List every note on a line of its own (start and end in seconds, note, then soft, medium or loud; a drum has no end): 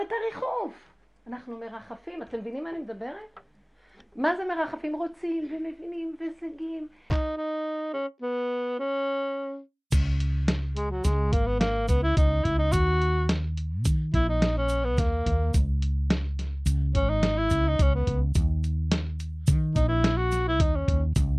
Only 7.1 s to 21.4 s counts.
7.10 7.36 D#4 medium
7.10 kick medium
7.10 clap medium
7.37 7.91 D#4 medium
7.93 8.07 C#4 medium
8.22 8.75 B3 medium
8.79 9.60 C#4 medium
9.91 11.01 C#2 loud
9.91 kick medium
9.91 closed hi-hat medium
9.91 crash medium
9.91 shaker medium
10.20 closed hi-hat medium
10.48 snare loud
10.48 closed hi-hat medium
10.75 10.89 G#3 medium
10.75 closed hi-hat medium
10.91 11.06 F#3 medium
11.04 11.31 C#2 medium
11.04 11.34 G#3 medium
11.04 snare soft
11.04 closed hi-hat medium
11.04 shaker soft
11.32 11.85 G#1 medium
11.32 11.48 A#3 medium
11.32 kick medium
11.32 closed hi-hat medium
11.47 11.59 B3 medium
11.59 11.86 A#3 medium
11.59 snare medium
11.59 closed hi-hat medium
11.88 12.15 C#2 medium
11.88 12.02 B3 medium
11.88 kick medium
11.88 closed hi-hat medium
11.88 shaker soft
12.03 12.16 E4 medium
12.17 12.43 C#2 medium
12.17 12.45 D#4 medium
12.17 kick loud
12.17 closed hi-hat medium
12.17 shaker soft
12.43 12.71 C#2 medium
12.43 12.58 E4 medium
12.43 kick medium
12.43 closed hi-hat medium
12.58 12.73 D#4 medium
12.72 13.85 D#2 medium
12.72 13.29 F#4 loud
12.72 kick medium
12.72 closed hi-hat medium
12.72 shaker soft
13.02 closed hi-hat medium
13.29 snare loud
13.29 closed hi-hat medium
13.57 closed hi-hat medium
13.85 14.12 D#3 medium
13.85 kick medium
13.85 closed hi-hat medium
13.85 shaker soft
14.14 14.98 A#1 medium
14.14 14.27 E4 medium
14.14 kick medium
14.14 closed hi-hat soft
14.29 14.54 D#4 medium
14.42 snare medium
14.42 closed hi-hat medium
14.57 14.86 C#4 medium
14.69 closed hi-hat medium
14.69 shaker soft
14.84 15.01 B3 medium
14.97 15.24 D#2 medium
14.97 15.55 A#3 medium
14.97 kick medium
14.97 snare soft
14.97 closed hi-hat medium
14.97 shaker soft
15.26 15.52 D#2 medium
15.26 kick medium
15.26 closed hi-hat medium
15.54 16.62 C#2 medium
15.54 kick medium
15.54 closed hi-hat medium
15.54 shaker soft
15.82 closed hi-hat medium
16.10 snare loud
16.10 closed hi-hat medium
16.39 snare soft
16.39 closed hi-hat medium
16.66 16.92 C#2 loud
16.66 closed hi-hat medium
16.66 shaker medium
16.95 17.47 G#1 medium
16.95 17.11 C#4 medium
16.95 kick medium
16.95 closed hi-hat medium
17.09 17.39 D#4 medium
17.23 snare medium
17.23 closed hi-hat medium
17.38 17.69 E4 medium
17.50 17.77 C#2 medium
17.50 kick medium
17.50 closed hi-hat soft
17.50 shaker soft
17.68 17.84 D#4 medium
17.79 18.05 C#2 medium
17.79 17.94 C#4 medium
17.79 kick loud
17.79 closed hi-hat medium
17.79 shaker soft
17.95 18.20 B3 medium
18.07 18.33 C#2 medium
18.07 kick medium
18.07 closed hi-hat medium
18.35 19.49 D#2 medium
18.35 kick loud
18.35 closed hi-hat medium
18.35 shaker medium
18.64 closed hi-hat soft
18.64 shaker soft
18.92 snare loud
18.92 closed hi-hat medium
19.20 closed hi-hat medium
19.20 shaker soft
19.47 19.74 D#3 medium
19.47 kick medium
19.47 closed hi-hat medium
19.47 shaker medium
19.75 20.60 A#1 medium
19.75 19.88 D#4 medium
19.75 kick medium
19.75 closed hi-hat medium
19.75 shaker soft
19.88 20.19 E4 medium
20.04 snare loud
20.04 closed hi-hat medium
20.17 20.45 F#4 medium
20.31 snare soft
20.31 closed hi-hat medium
20.31 shaker soft
20.48 20.62 E4 medium
20.60 20.86 D#2 medium
20.60 20.77 D#4 medium
20.60 kick loud
20.60 closed hi-hat medium
20.76 21.03 C#4 medium
20.88 21.14 D#2 medium
20.88 kick medium
20.88 closed hi-hat medium
21.16 21.39 C#2 loud
21.16 kick medium
21.16 closed hi-hat medium
21.16 shaker medium